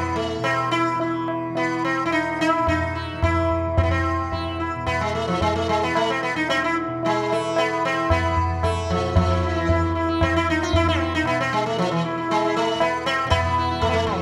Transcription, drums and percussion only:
0.44 tabla na medium
1.00 tabla tin medium
1.28 tabla na medium
1.55 tabla tin medium
2.11 tabla na medium
2.39 tabla na medium
2.67 tabla na medium
2.67 tabla ge medium
3.23 tabla na medium
3.23 tabla ge medium
3.50 tabla ge medium
3.78 tabla tin loud
3.78 tabla ge loud
4.32 tabla tin medium
4.32 tabla ge medium
4.87 tabla na medium
4.87 tabla ge medium
5.41 tabla tin medium
5.41 tabla ge medium
5.68 tabla na medium
5.95 tabla na medium
6.49 tabla tin medium
7.03 tabla tin medium
7.30 tabla na medium
7.56 tabla na medium
8.10 tabla na medium
8.10 tabla ge medium
8.37 tabla ge medium
8.63 tabla na medium
8.63 tabla ge medium
8.90 tabla ge soft
9.16 tabla tin loud
9.16 tabla ge loud
9.69 tabla tin medium
9.69 tabla ge medium
10.21 tabla na medium
10.21 tabla ge medium
10.73 tabla tin medium
10.73 tabla ge medium
11.26 tabla na medium
11.78 tabla tin medium
12.29 tabla tin medium
12.80 tabla na medium
13.31 tabla na medium
13.31 tabla ge medium
13.82 tabla na medium
13.82 tabla ge medium
14.08 tabla ge medium

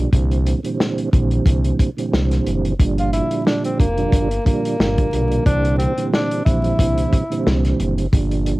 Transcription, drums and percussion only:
0.13 kick loud
0.13 closed hi-hat medium
0.31 closed hi-hat medium
0.46 closed hi-hat medium
0.64 closed hi-hat medium
0.80 snare loud
0.98 closed hi-hat medium
1.13 kick loud
1.13 closed hi-hat medium
1.31 closed hi-hat soft
1.46 kick loud
1.46 closed hi-hat loud
1.64 closed hi-hat medium
1.79 kick medium
1.79 closed hi-hat medium
1.98 closed hi-hat medium
2.14 snare loud
2.31 snare soft
2.31 closed hi-hat medium
2.46 closed hi-hat medium
2.65 closed hi-hat medium
2.79 kick loud
2.79 closed hi-hat medium
2.98 closed hi-hat medium
3.13 closed hi-hat medium
3.31 closed hi-hat medium
3.47 snare loud
3.65 closed hi-hat medium
3.80 kick loud
3.80 closed hi-hat medium
3.98 closed hi-hat soft
4.12 kick loud
4.12 closed hi-hat loud
4.31 closed hi-hat medium
4.46 kick medium
4.46 closed hi-hat medium
4.65 closed hi-hat medium
4.80 snare loud
4.98 kick medium
4.98 closed hi-hat soft
5.13 closed hi-hat medium
5.32 closed hi-hat medium
5.46 kick loud
5.46 closed hi-hat medium
5.65 closed hi-hat medium
5.80 closed hi-hat medium
5.98 closed hi-hat medium
6.13 snare loud
6.31 closed hi-hat medium
6.46 kick loud
6.46 closed hi-hat medium
6.64 closed hi-hat soft
6.79 kick loud
6.79 closed hi-hat medium
6.98 closed hi-hat medium
7.13 kick medium
7.13 closed hi-hat medium
7.32 closed hi-hat medium
7.47 snare loud
7.65 snare soft
7.65 closed hi-hat medium
7.80 closed hi-hat medium
7.98 closed hi-hat medium
8.13 kick loud
8.13 closed hi-hat medium
8.31 closed hi-hat soft
8.46 closed hi-hat medium

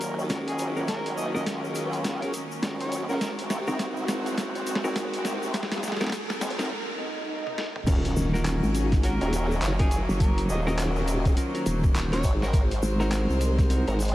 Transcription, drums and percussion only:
0.01 closed hi-hat medium
0.01 shaker medium
0.19 shaker soft
0.30 kick medium
0.30 snare medium
0.30 closed hi-hat medium
0.30 shaker medium
0.48 closed hi-hat medium
0.48 shaker soft
0.59 closed hi-hat medium
0.59 shaker medium
0.77 shaker soft
0.88 kick medium
0.88 snare medium
0.88 closed hi-hat medium
0.88 shaker soft
1.06 closed hi-hat medium
1.06 shaker soft
1.18 shaker medium
1.36 shaker soft
1.46 kick loud
1.46 snare medium
1.46 closed hi-hat medium
1.46 shaker soft
1.64 shaker soft
1.75 closed hi-hat medium
1.75 shaker medium
1.93 closed hi-hat soft
1.93 shaker soft
2.04 kick medium
2.04 snare medium
2.04 closed hi-hat medium
2.04 shaker medium
2.22 closed hi-hat soft
2.22 shaker soft
2.34 closed hi-hat medium
2.34 shaker loud
2.51 shaker soft
2.63 kick medium
2.63 snare medium
2.63 closed hi-hat medium
2.63 shaker soft
2.80 closed hi-hat medium
2.80 shaker soft
2.92 closed hi-hat medium
2.92 shaker loud
3.09 shaker soft
3.21 kick medium
3.21 snare medium
3.21 closed hi-hat medium
3.21 shaker medium
3.39 closed hi-hat medium
3.39 shaker soft
3.50 snare medium
3.50 shaker medium
3.67 shaker soft
3.79 kick loud
3.79 snare medium
3.79 closed hi-hat medium
3.79 shaker soft
3.97 shaker soft
4.08 snare medium
4.08 closed hi-hat medium
4.08 shaker medium
4.26 closed hi-hat soft
4.26 shaker soft
4.38 kick medium
4.38 snare medium
4.38 closed hi-hat medium
4.38 shaker medium
4.55 closed hi-hat soft
4.55 shaker soft
4.67 closed hi-hat medium
4.67 shaker loud
4.75 snare medium
4.84 shaker soft
4.96 kick loud
4.96 snare medium
4.96 closed hi-hat medium
4.96 shaker medium
5.13 closed hi-hat medium
5.13 shaker soft
5.25 snare medium
5.25 closed hi-hat medium
5.25 shaker medium
5.42 shaker soft
5.54 kick loud
5.54 snare medium
5.54 closed hi-hat medium
5.54 shaker medium
5.63 snare medium
5.72 snare medium
5.72 closed hi-hat medium
5.72 shaker soft
5.78 snare soft
5.83 snare soft
5.83 shaker medium
5.88 snare soft
5.92 snare medium
5.97 snare medium
6.01 snare medium
6.01 shaker soft
6.04 snare medium
6.07 snare medium
6.10 snare medium
6.12 kick loud
6.12 snare loud
6.12 closed hi-hat medium
6.12 shaker medium
6.30 snare medium
6.30 shaker soft
6.41 snare loud
6.41 closed hi-hat medium
6.41 shaker medium
6.50 closed hi-hat medium
6.59 snare medium
6.59 closed hi-hat soft
6.59 shaker soft
6.65 closed hi-hat soft
7.47 high tom soft
7.58 snare medium
7.76 mid tom medium
7.87 kick loud
7.87 closed hi-hat medium
7.87 crash loud
7.87 shaker medium
8.05 closed hi-hat medium
8.05 shaker soft
8.16 shaker medium
8.34 snare soft
8.34 shaker soft
8.45 clap loud
8.45 closed hi-hat medium
8.45 shaker medium
8.63 shaker soft
8.75 closed hi-hat medium
8.75 shaker medium
8.92 kick loud
8.92 snare soft
8.92 closed hi-hat soft
8.92 shaker soft
9.03 closed hi-hat medium
9.03 shaker soft
9.21 closed hi-hat soft
9.21 shaker soft
9.33 closed hi-hat medium
9.33 shaker medium
9.51 shaker soft
9.62 clap loud
9.62 closed hi-hat medium
9.62 shaker medium
9.79 kick loud
9.79 closed hi-hat medium
9.79 shaker soft
9.91 closed hi-hat medium
9.91 shaker medium
10.09 shaker soft
10.20 kick loud
10.20 closed hi-hat medium
10.20 shaker medium
10.38 closed hi-hat medium
10.38 shaker soft
10.49 shaker medium
10.67 snare soft
10.67 shaker soft
10.79 clap loud
10.79 closed hi-hat medium
10.79 shaker medium
10.96 shaker soft
11.08 closed hi-hat medium
11.08 shaker loud
11.25 kick loud
11.25 closed hi-hat soft
11.25 shaker soft
11.37 closed hi-hat medium
11.37 shaker medium
11.55 closed hi-hat soft
11.55 shaker soft
11.66 closed hi-hat medium
11.66 shaker medium
11.84 kick loud
11.84 shaker soft
11.95 clap loud
11.95 closed hi-hat medium
11.95 shaker medium
12.13 clap soft
12.13 closed hi-hat medium
12.13 shaker soft
12.15 clap soft
12.19 clap soft
12.21 clap soft
12.23 kick medium
12.23 clap soft
12.23 closed hi-hat medium
12.23 shaker loud
12.42 snare soft
12.42 shaker soft
12.53 kick loud
12.53 closed hi-hat medium
12.53 shaker medium
12.71 closed hi-hat medium
12.71 shaker soft
12.82 shaker medium
13.00 snare soft
13.00 shaker soft
13.12 clap loud
13.12 closed hi-hat medium
13.12 shaker medium
13.30 shaker soft
13.41 closed hi-hat medium
13.41 shaker medium
13.58 kick loud
13.58 snare soft
13.58 closed hi-hat soft
13.58 shaker soft
13.70 closed hi-hat medium
13.70 shaker medium
13.88 closed hi-hat soft
13.88 shaker soft
13.99 closed hi-hat soft
13.99 shaker loud
14.02 closed hi-hat soft
14.05 closed hi-hat soft
14.08 closed hi-hat soft
14.08 closed hi-hat medium

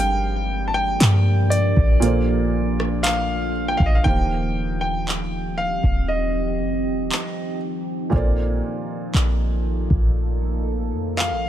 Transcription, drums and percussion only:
1.01 clap loud
1.01 closed hi-hat medium
1.52 closed hi-hat medium
1.77 kick medium
2.02 closed hi-hat medium
2.80 cross-stick medium
3.04 clap loud
3.04 closed hi-hat medium
3.80 kick loud
4.06 kick loud
5.09 clap loud
5.83 kick medium
7.12 clap loud
8.13 kick loud
9.15 clap loud
9.90 kick medium
11.19 clap loud

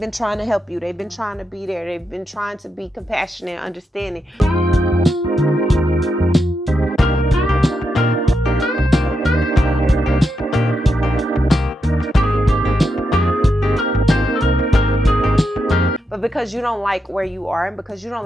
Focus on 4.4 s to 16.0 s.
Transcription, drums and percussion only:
4.41 kick loud
4.41 closed hi-hat medium
4.73 kick medium
4.73 closed hi-hat medium
5.05 snare loud
5.05 closed hi-hat medium
5.05 tambourine loud
5.38 closed hi-hat medium
5.70 kick medium
5.70 closed hi-hat medium
6.02 closed hi-hat medium
6.34 snare loud
6.34 closed hi-hat medium
6.34 tambourine loud
6.67 closed hi-hat medium
6.99 kick loud
6.99 closed hi-hat medium
7.31 kick medium
7.31 closed hi-hat medium
7.63 snare loud
7.63 closed hi-hat medium
7.63 tambourine medium
7.96 closed hi-hat medium
8.28 kick medium
8.28 closed hi-hat medium
8.60 closed hi-hat medium
8.92 snare medium
8.92 closed hi-hat medium
8.92 tambourine loud
9.25 closed hi-hat medium
9.57 kick loud
9.57 closed hi-hat medium
9.89 kick medium
9.89 closed hi-hat medium
10.21 snare medium
10.21 closed hi-hat medium
10.21 tambourine medium
10.54 closed hi-hat medium
10.86 kick medium
10.86 closed hi-hat medium
11.19 closed hi-hat medium
11.51 snare loud
11.51 closed hi-hat medium
11.51 tambourine loud
11.83 closed hi-hat medium
12.02 snare soft
12.15 kick loud
12.15 closed hi-hat medium
12.48 kick medium
12.48 closed hi-hat medium
12.80 snare medium
12.80 closed hi-hat medium
12.80 tambourine loud
13.13 closed hi-hat medium
13.44 kick medium
13.44 closed hi-hat medium
13.77 closed hi-hat medium
14.08 snare loud
14.08 closed hi-hat medium
14.08 tambourine loud
14.41 closed hi-hat medium
14.73 kick loud
14.73 closed hi-hat medium
15.05 kick medium
15.05 closed hi-hat medium
15.38 snare loud
15.38 closed hi-hat medium
15.38 tambourine loud
15.69 closed hi-hat medium

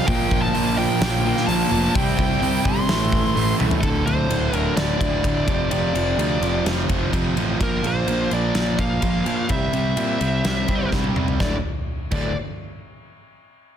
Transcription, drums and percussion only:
0.08 kick loud
0.08 open hi-hat medium
0.31 kick medium
0.55 open hi-hat medium
1.02 snare loud
1.02 open hi-hat medium
1.37 snare soft
1.49 open hi-hat medium
1.95 kick loud
1.95 open hi-hat medium
2.19 kick medium
2.42 open hi-hat medium
2.65 kick medium
2.89 snare loud
2.89 open hi-hat medium
3.12 kick medium
3.37 open hi-hat medium
3.60 high tom medium
3.71 floor tom loud
3.83 kick loud
3.83 ride medium
4.07 ride medium
4.31 ride medium
4.53 ride medium
4.77 snare loud
4.77 ride medium
5.01 kick medium
5.01 ride medium
5.24 kick medium
5.24 ride medium
5.48 kick loud
5.48 ride medium
5.71 ride medium
5.95 ride medium
6.19 ride medium
6.43 ride medium
6.66 snare loud
6.66 ride medium
6.89 kick medium
6.89 ride medium
7.13 kick medium
7.13 ride medium
7.37 ride medium
7.61 kick medium
7.61 ride medium
7.84 ride medium
8.08 ride medium
8.31 ride soft
8.55 snare loud
8.55 ride medium
8.79 kick medium
8.79 ride medium
9.02 kick medium
9.02 ride medium
9.26 ride medium
9.49 kick medium
9.49 ride medium
9.73 ride medium
9.97 ride medium
10.21 ride medium
10.45 snare medium
10.45 ride medium
10.68 kick medium
10.68 ride medium
10.92 kick medium
10.92 snare medium
11.04 high tom medium
11.16 mid tom medium
11.28 floor tom medium
11.40 kick medium
11.40 snare medium
12.11 kick loud
12.11 crash medium

